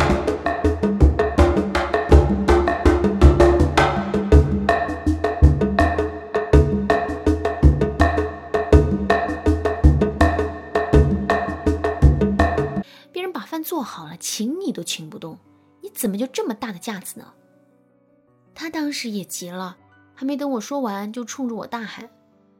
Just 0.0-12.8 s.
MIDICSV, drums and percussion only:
0, 0, Header, 1, 4, 480
1, 0, Start_track
1, 0, Tempo, 367422
1, 2763, Time_signature, 12, 3, 24, 8
1, 16756, End_track
2, 0, Start_track
2, 0, Title_t, "Bombo"
2, 605, Note_on_c, 9, 37, 88
2, 736, Note_off_c, 9, 37, 0
2, 1328, Note_on_c, 9, 37, 36
2, 1328, Note_on_c, 9, 43, 104
2, 1458, Note_off_c, 9, 37, 0
2, 1458, Note_off_c, 9, 43, 0
2, 1557, Note_on_c, 9, 37, 80
2, 1687, Note_off_c, 9, 37, 0
2, 2532, Note_on_c, 9, 37, 82
2, 2663, Note_off_c, 9, 37, 0
2, 2771, Note_on_c, 9, 43, 102
2, 2901, Note_off_c, 9, 43, 0
2, 3496, Note_on_c, 9, 37, 90
2, 3627, Note_off_c, 9, 37, 0
2, 4218, Note_on_c, 9, 43, 105
2, 4349, Note_off_c, 9, 43, 0
2, 4455, Note_on_c, 9, 37, 81
2, 4586, Note_off_c, 9, 37, 0
2, 5176, Note_on_c, 9, 37, 34
2, 5307, Note_off_c, 9, 37, 0
2, 5645, Note_on_c, 9, 43, 99
2, 5775, Note_off_c, 9, 43, 0
2, 6125, Note_on_c, 9, 37, 99
2, 6255, Note_off_c, 9, 37, 0
2, 6850, Note_on_c, 9, 37, 72
2, 6981, Note_off_c, 9, 37, 0
2, 7081, Note_on_c, 9, 43, 104
2, 7211, Note_off_c, 9, 43, 0
2, 7327, Note_on_c, 9, 37, 32
2, 7458, Note_off_c, 9, 37, 0
2, 7560, Note_on_c, 9, 37, 97
2, 7691, Note_off_c, 9, 37, 0
2, 8289, Note_on_c, 9, 37, 70
2, 8420, Note_off_c, 9, 37, 0
2, 8532, Note_on_c, 9, 43, 89
2, 8663, Note_off_c, 9, 43, 0
2, 9012, Note_on_c, 9, 37, 86
2, 9143, Note_off_c, 9, 37, 0
2, 9734, Note_on_c, 9, 37, 68
2, 9865, Note_off_c, 9, 37, 0
2, 9979, Note_on_c, 9, 43, 97
2, 10109, Note_off_c, 9, 43, 0
2, 10222, Note_on_c, 9, 37, 32
2, 10352, Note_off_c, 9, 37, 0
2, 10468, Note_on_c, 9, 37, 97
2, 10598, Note_off_c, 9, 37, 0
2, 11170, Note_on_c, 9, 37, 70
2, 11301, Note_off_c, 9, 37, 0
2, 11415, Note_on_c, 9, 43, 90
2, 11546, Note_off_c, 9, 43, 0
2, 11892, Note_on_c, 9, 37, 93
2, 12022, Note_off_c, 9, 37, 0
2, 12620, Note_on_c, 9, 37, 69
2, 12750, Note_off_c, 9, 37, 0
2, 12852, Note_on_c, 9, 43, 100
2, 12982, Note_off_c, 9, 43, 0
2, 13088, Note_on_c, 9, 37, 29
2, 13219, Note_off_c, 9, 37, 0
2, 13338, Note_on_c, 9, 37, 91
2, 13469, Note_off_c, 9, 37, 0
2, 14050, Note_on_c, 9, 37, 80
2, 14181, Note_off_c, 9, 37, 0
2, 14288, Note_on_c, 9, 43, 93
2, 14418, Note_off_c, 9, 43, 0
2, 14759, Note_on_c, 9, 37, 96
2, 14889, Note_off_c, 9, 37, 0
2, 14997, Note_on_c, 9, 37, 31
2, 15127, Note_off_c, 9, 37, 0
2, 15471, Note_on_c, 9, 37, 72
2, 15602, Note_off_c, 9, 37, 0
2, 15720, Note_on_c, 9, 43, 101
2, 15851, Note_off_c, 9, 43, 0
2, 16196, Note_on_c, 9, 37, 94
2, 16327, Note_off_c, 9, 37, 0
2, 16435, Note_on_c, 9, 37, 34
2, 16565, Note_off_c, 9, 37, 0
2, 16682, Note_on_c, 9, 37, 33
2, 16756, Note_off_c, 9, 37, 0
2, 16756, End_track
3, 0, Start_track
3, 0, Title_t, "Djembe"
3, 4, Note_on_c, 9, 62, 84
3, 129, Note_on_c, 9, 63, 83
3, 134, Note_off_c, 9, 62, 0
3, 260, Note_off_c, 9, 63, 0
3, 365, Note_on_c, 9, 62, 80
3, 495, Note_off_c, 9, 62, 0
3, 597, Note_on_c, 9, 63, 58
3, 728, Note_off_c, 9, 63, 0
3, 839, Note_on_c, 9, 64, 74
3, 970, Note_off_c, 9, 64, 0
3, 1087, Note_on_c, 9, 62, 63
3, 1218, Note_off_c, 9, 62, 0
3, 1322, Note_on_c, 9, 63, 74
3, 1452, Note_off_c, 9, 63, 0
3, 1802, Note_on_c, 9, 62, 80
3, 1802, Note_on_c, 9, 64, 76
3, 1814, Note_on_c, 9, 63, 102
3, 1932, Note_off_c, 9, 62, 0
3, 1932, Note_off_c, 9, 64, 0
3, 1945, Note_off_c, 9, 63, 0
3, 2050, Note_on_c, 9, 63, 66
3, 2181, Note_off_c, 9, 63, 0
3, 2285, Note_on_c, 9, 62, 74
3, 2415, Note_off_c, 9, 62, 0
3, 2527, Note_on_c, 9, 62, 59
3, 2657, Note_off_c, 9, 62, 0
3, 2760, Note_on_c, 9, 63, 74
3, 2760, Note_on_c, 9, 64, 78
3, 2768, Note_off_c, 9, 63, 0
3, 2768, Note_on_c, 9, 63, 97
3, 2891, Note_off_c, 9, 64, 0
3, 2898, Note_off_c, 9, 63, 0
3, 3239, Note_on_c, 9, 62, 80
3, 3247, Note_on_c, 9, 63, 111
3, 3370, Note_off_c, 9, 62, 0
3, 3378, Note_off_c, 9, 63, 0
3, 3486, Note_on_c, 9, 63, 63
3, 3617, Note_off_c, 9, 63, 0
3, 3729, Note_on_c, 9, 64, 76
3, 3730, Note_on_c, 9, 63, 102
3, 3860, Note_off_c, 9, 63, 0
3, 3860, Note_off_c, 9, 64, 0
3, 3973, Note_on_c, 9, 62, 59
3, 4103, Note_off_c, 9, 62, 0
3, 4199, Note_on_c, 9, 63, 103
3, 4210, Note_off_c, 9, 63, 0
3, 4210, Note_on_c, 9, 62, 23
3, 4210, Note_on_c, 9, 63, 74
3, 4341, Note_off_c, 9, 62, 0
3, 4341, Note_off_c, 9, 63, 0
3, 4439, Note_on_c, 9, 63, 107
3, 4452, Note_on_c, 9, 62, 24
3, 4570, Note_off_c, 9, 63, 0
3, 4583, Note_off_c, 9, 62, 0
3, 4698, Note_on_c, 9, 62, 76
3, 4698, Note_on_c, 9, 64, 75
3, 4829, Note_off_c, 9, 62, 0
3, 4829, Note_off_c, 9, 64, 0
3, 4928, Note_on_c, 9, 63, 61
3, 4931, Note_on_c, 9, 62, 102
3, 5059, Note_off_c, 9, 63, 0
3, 5061, Note_off_c, 9, 62, 0
3, 5411, Note_on_c, 9, 62, 60
3, 5541, Note_off_c, 9, 62, 0
3, 5650, Note_on_c, 9, 63, 81
3, 5650, Note_on_c, 9, 64, 83
3, 5781, Note_off_c, 9, 63, 0
3, 5781, Note_off_c, 9, 64, 0
3, 5895, Note_on_c, 9, 62, 27
3, 6026, Note_off_c, 9, 62, 0
3, 6125, Note_on_c, 9, 62, 81
3, 6255, Note_off_c, 9, 62, 0
3, 6380, Note_on_c, 9, 63, 62
3, 6511, Note_off_c, 9, 63, 0
3, 6617, Note_on_c, 9, 64, 80
3, 6747, Note_off_c, 9, 64, 0
3, 6854, Note_on_c, 9, 62, 64
3, 6985, Note_off_c, 9, 62, 0
3, 7096, Note_on_c, 9, 63, 83
3, 7226, Note_off_c, 9, 63, 0
3, 7574, Note_on_c, 9, 62, 83
3, 7574, Note_on_c, 9, 64, 76
3, 7705, Note_off_c, 9, 62, 0
3, 7705, Note_off_c, 9, 64, 0
3, 7816, Note_on_c, 9, 63, 65
3, 7947, Note_off_c, 9, 63, 0
3, 8540, Note_on_c, 9, 63, 74
3, 8540, Note_on_c, 9, 64, 67
3, 8671, Note_off_c, 9, 63, 0
3, 8671, Note_off_c, 9, 64, 0
3, 8778, Note_on_c, 9, 62, 24
3, 8908, Note_off_c, 9, 62, 0
3, 9016, Note_on_c, 9, 62, 80
3, 9147, Note_off_c, 9, 62, 0
3, 9256, Note_on_c, 9, 63, 62
3, 9387, Note_off_c, 9, 63, 0
3, 9492, Note_on_c, 9, 64, 74
3, 9623, Note_off_c, 9, 64, 0
3, 9731, Note_on_c, 9, 62, 60
3, 9862, Note_off_c, 9, 62, 0
3, 9966, Note_on_c, 9, 63, 79
3, 10096, Note_off_c, 9, 63, 0
3, 10446, Note_on_c, 9, 62, 85
3, 10446, Note_on_c, 9, 64, 80
3, 10577, Note_off_c, 9, 62, 0
3, 10577, Note_off_c, 9, 64, 0
3, 10674, Note_on_c, 9, 63, 68
3, 10805, Note_off_c, 9, 63, 0
3, 11158, Note_on_c, 9, 62, 66
3, 11289, Note_off_c, 9, 62, 0
3, 11397, Note_on_c, 9, 63, 85
3, 11397, Note_on_c, 9, 64, 83
3, 11528, Note_off_c, 9, 63, 0
3, 11528, Note_off_c, 9, 64, 0
3, 11655, Note_on_c, 9, 62, 28
3, 11786, Note_off_c, 9, 62, 0
3, 11891, Note_on_c, 9, 62, 88
3, 12021, Note_off_c, 9, 62, 0
3, 12130, Note_on_c, 9, 63, 64
3, 12260, Note_off_c, 9, 63, 0
3, 12368, Note_on_c, 9, 64, 83
3, 12499, Note_off_c, 9, 64, 0
3, 12610, Note_on_c, 9, 62, 68
3, 12740, Note_off_c, 9, 62, 0
3, 12850, Note_on_c, 9, 63, 79
3, 12981, Note_off_c, 9, 63, 0
3, 13334, Note_on_c, 9, 62, 85
3, 13334, Note_on_c, 9, 64, 86
3, 13465, Note_off_c, 9, 62, 0
3, 13465, Note_off_c, 9, 64, 0
3, 13575, Note_on_c, 9, 63, 67
3, 13706, Note_off_c, 9, 63, 0
3, 14045, Note_on_c, 9, 62, 61
3, 14176, Note_off_c, 9, 62, 0
3, 14281, Note_on_c, 9, 63, 75
3, 14281, Note_on_c, 9, 64, 71
3, 14412, Note_off_c, 9, 63, 0
3, 14412, Note_off_c, 9, 64, 0
3, 14766, Note_on_c, 9, 62, 80
3, 14896, Note_off_c, 9, 62, 0
3, 15004, Note_on_c, 9, 62, 25
3, 15004, Note_on_c, 9, 63, 60
3, 15134, Note_off_c, 9, 62, 0
3, 15134, Note_off_c, 9, 63, 0
3, 15239, Note_on_c, 9, 64, 75
3, 15369, Note_off_c, 9, 64, 0
3, 15481, Note_on_c, 9, 62, 62
3, 15611, Note_off_c, 9, 62, 0
3, 15717, Note_on_c, 9, 62, 25
3, 15717, Note_on_c, 9, 63, 77
3, 15848, Note_off_c, 9, 62, 0
3, 15848, Note_off_c, 9, 63, 0
3, 15964, Note_on_c, 9, 62, 25
3, 16095, Note_off_c, 9, 62, 0
3, 16190, Note_on_c, 9, 62, 73
3, 16190, Note_on_c, 9, 64, 79
3, 16320, Note_off_c, 9, 62, 0
3, 16320, Note_off_c, 9, 64, 0
3, 16438, Note_on_c, 9, 62, 23
3, 16438, Note_on_c, 9, 63, 62
3, 16568, Note_off_c, 9, 62, 0
3, 16568, Note_off_c, 9, 63, 0
3, 16756, End_track
4, 0, Start_track
4, 0, Title_t, "Drums"
4, 123, Note_on_c, 9, 63, 55
4, 253, Note_off_c, 9, 63, 0
4, 359, Note_on_c, 9, 56, 54
4, 490, Note_off_c, 9, 56, 0
4, 844, Note_on_c, 9, 56, 56
4, 974, Note_off_c, 9, 56, 0
4, 1082, Note_on_c, 9, 63, 60
4, 1088, Note_on_c, 9, 56, 55
4, 1212, Note_off_c, 9, 63, 0
4, 1219, Note_off_c, 9, 56, 0
4, 1313, Note_on_c, 9, 63, 24
4, 1313, Note_on_c, 9, 64, 73
4, 1444, Note_off_c, 9, 63, 0
4, 1444, Note_off_c, 9, 64, 0
4, 1558, Note_on_c, 9, 63, 23
4, 1561, Note_on_c, 9, 56, 60
4, 1688, Note_off_c, 9, 63, 0
4, 1692, Note_off_c, 9, 56, 0
4, 2039, Note_on_c, 9, 63, 54
4, 2047, Note_on_c, 9, 56, 52
4, 2170, Note_off_c, 9, 63, 0
4, 2177, Note_off_c, 9, 56, 0
4, 2276, Note_on_c, 9, 63, 25
4, 2407, Note_off_c, 9, 63, 0
4, 2532, Note_on_c, 9, 56, 56
4, 2663, Note_off_c, 9, 56, 0
4, 2758, Note_on_c, 9, 64, 84
4, 2768, Note_on_c, 9, 56, 73
4, 2889, Note_off_c, 9, 64, 0
4, 2899, Note_off_c, 9, 56, 0
4, 2999, Note_on_c, 9, 63, 64
4, 3129, Note_off_c, 9, 63, 0
4, 3258, Note_on_c, 9, 56, 51
4, 3388, Note_off_c, 9, 56, 0
4, 3494, Note_on_c, 9, 63, 25
4, 3624, Note_off_c, 9, 63, 0
4, 3732, Note_on_c, 9, 63, 27
4, 3734, Note_on_c, 9, 56, 53
4, 3863, Note_off_c, 9, 63, 0
4, 3865, Note_off_c, 9, 56, 0
4, 3971, Note_on_c, 9, 63, 72
4, 3972, Note_on_c, 9, 56, 52
4, 4101, Note_off_c, 9, 63, 0
4, 4103, Note_off_c, 9, 56, 0
4, 4214, Note_on_c, 9, 64, 85
4, 4345, Note_off_c, 9, 64, 0
4, 4447, Note_on_c, 9, 56, 55
4, 4452, Note_on_c, 9, 64, 46
4, 4578, Note_off_c, 9, 56, 0
4, 4582, Note_off_c, 9, 64, 0
4, 4704, Note_on_c, 9, 64, 46
4, 4835, Note_off_c, 9, 64, 0
4, 4934, Note_on_c, 9, 56, 48
4, 4947, Note_on_c, 9, 64, 52
4, 5064, Note_off_c, 9, 56, 0
4, 5078, Note_off_c, 9, 64, 0
4, 5179, Note_on_c, 9, 63, 54
4, 5310, Note_off_c, 9, 63, 0
4, 5405, Note_on_c, 9, 56, 48
4, 5413, Note_on_c, 9, 63, 55
4, 5535, Note_off_c, 9, 56, 0
4, 5544, Note_off_c, 9, 63, 0
4, 5643, Note_on_c, 9, 56, 74
4, 5662, Note_on_c, 9, 64, 73
4, 5774, Note_off_c, 9, 56, 0
4, 5793, Note_off_c, 9, 64, 0
4, 5901, Note_on_c, 9, 63, 57
4, 6032, Note_off_c, 9, 63, 0
4, 6122, Note_on_c, 9, 56, 50
4, 6148, Note_on_c, 9, 63, 23
4, 6253, Note_off_c, 9, 56, 0
4, 6278, Note_off_c, 9, 63, 0
4, 6845, Note_on_c, 9, 56, 53
4, 6976, Note_off_c, 9, 56, 0
4, 7102, Note_on_c, 9, 63, 22
4, 7102, Note_on_c, 9, 64, 69
4, 7233, Note_off_c, 9, 63, 0
4, 7233, Note_off_c, 9, 64, 0
4, 7331, Note_on_c, 9, 56, 55
4, 7339, Note_on_c, 9, 63, 59
4, 7462, Note_off_c, 9, 56, 0
4, 7470, Note_off_c, 9, 63, 0
4, 7819, Note_on_c, 9, 56, 56
4, 7950, Note_off_c, 9, 56, 0
4, 8302, Note_on_c, 9, 56, 54
4, 8305, Note_on_c, 9, 63, 19
4, 8433, Note_off_c, 9, 56, 0
4, 8436, Note_off_c, 9, 63, 0
4, 8534, Note_on_c, 9, 56, 77
4, 8535, Note_on_c, 9, 64, 73
4, 8665, Note_off_c, 9, 56, 0
4, 8666, Note_off_c, 9, 64, 0
4, 8781, Note_on_c, 9, 63, 52
4, 8911, Note_off_c, 9, 63, 0
4, 9016, Note_on_c, 9, 63, 23
4, 9017, Note_on_c, 9, 56, 55
4, 9146, Note_off_c, 9, 63, 0
4, 9147, Note_off_c, 9, 56, 0
4, 9491, Note_on_c, 9, 56, 57
4, 9621, Note_off_c, 9, 56, 0
4, 9732, Note_on_c, 9, 56, 55
4, 9863, Note_off_c, 9, 56, 0
4, 9963, Note_on_c, 9, 63, 24
4, 9963, Note_on_c, 9, 64, 78
4, 10094, Note_off_c, 9, 63, 0
4, 10094, Note_off_c, 9, 64, 0
4, 10205, Note_on_c, 9, 56, 57
4, 10211, Note_on_c, 9, 63, 62
4, 10336, Note_off_c, 9, 56, 0
4, 10342, Note_off_c, 9, 63, 0
4, 10445, Note_on_c, 9, 63, 23
4, 10575, Note_off_c, 9, 63, 0
4, 10684, Note_on_c, 9, 56, 55
4, 10815, Note_off_c, 9, 56, 0
4, 11157, Note_on_c, 9, 56, 55
4, 11167, Note_on_c, 9, 63, 22
4, 11287, Note_off_c, 9, 56, 0
4, 11297, Note_off_c, 9, 63, 0
4, 11400, Note_on_c, 9, 56, 79
4, 11404, Note_on_c, 9, 64, 84
4, 11530, Note_off_c, 9, 56, 0
4, 11534, Note_off_c, 9, 64, 0
4, 11644, Note_on_c, 9, 63, 64
4, 11775, Note_off_c, 9, 63, 0
4, 11885, Note_on_c, 9, 56, 56
4, 11891, Note_on_c, 9, 63, 27
4, 12015, Note_off_c, 9, 56, 0
4, 12021, Note_off_c, 9, 63, 0
4, 12358, Note_on_c, 9, 56, 55
4, 12489, Note_off_c, 9, 56, 0
4, 12606, Note_on_c, 9, 56, 52
4, 12737, Note_off_c, 9, 56, 0
4, 12852, Note_on_c, 9, 63, 26
4, 12852, Note_on_c, 9, 64, 81
4, 12982, Note_off_c, 9, 63, 0
4, 12982, Note_off_c, 9, 64, 0
4, 13080, Note_on_c, 9, 63, 65
4, 13085, Note_on_c, 9, 56, 57
4, 13210, Note_off_c, 9, 63, 0
4, 13215, Note_off_c, 9, 56, 0
4, 13321, Note_on_c, 9, 63, 24
4, 13452, Note_off_c, 9, 63, 0
4, 13570, Note_on_c, 9, 56, 53
4, 13700, Note_off_c, 9, 56, 0
4, 14039, Note_on_c, 9, 63, 24
4, 14048, Note_on_c, 9, 56, 50
4, 14170, Note_off_c, 9, 63, 0
4, 14178, Note_off_c, 9, 56, 0
4, 14278, Note_on_c, 9, 63, 28
4, 14278, Note_on_c, 9, 64, 86
4, 14291, Note_on_c, 9, 56, 72
4, 14408, Note_off_c, 9, 63, 0
4, 14408, Note_off_c, 9, 64, 0
4, 14422, Note_off_c, 9, 56, 0
4, 14515, Note_on_c, 9, 63, 61
4, 14646, Note_off_c, 9, 63, 0
4, 14770, Note_on_c, 9, 56, 54
4, 14901, Note_off_c, 9, 56, 0
4, 14995, Note_on_c, 9, 63, 26
4, 15126, Note_off_c, 9, 63, 0
4, 15232, Note_on_c, 9, 63, 28
4, 15242, Note_on_c, 9, 56, 52
4, 15363, Note_off_c, 9, 63, 0
4, 15373, Note_off_c, 9, 56, 0
4, 15477, Note_on_c, 9, 56, 53
4, 15608, Note_off_c, 9, 56, 0
4, 15706, Note_on_c, 9, 63, 27
4, 15706, Note_on_c, 9, 64, 86
4, 15836, Note_off_c, 9, 63, 0
4, 15836, Note_off_c, 9, 64, 0
4, 15953, Note_on_c, 9, 56, 52
4, 15957, Note_on_c, 9, 63, 66
4, 16084, Note_off_c, 9, 56, 0
4, 16088, Note_off_c, 9, 63, 0
4, 16207, Note_on_c, 9, 63, 25
4, 16337, Note_off_c, 9, 63, 0
4, 16430, Note_on_c, 9, 56, 54
4, 16433, Note_on_c, 9, 64, 44
4, 16561, Note_off_c, 9, 56, 0
4, 16564, Note_off_c, 9, 64, 0
4, 16674, Note_on_c, 9, 63, 52
4, 16756, Note_off_c, 9, 63, 0
4, 16756, End_track
0, 0, End_of_file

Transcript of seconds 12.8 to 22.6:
别人把饭做好了，请你都请不动，你怎么就这么大的架子呢？他当时也急了，还没等我说完，就冲着我大喊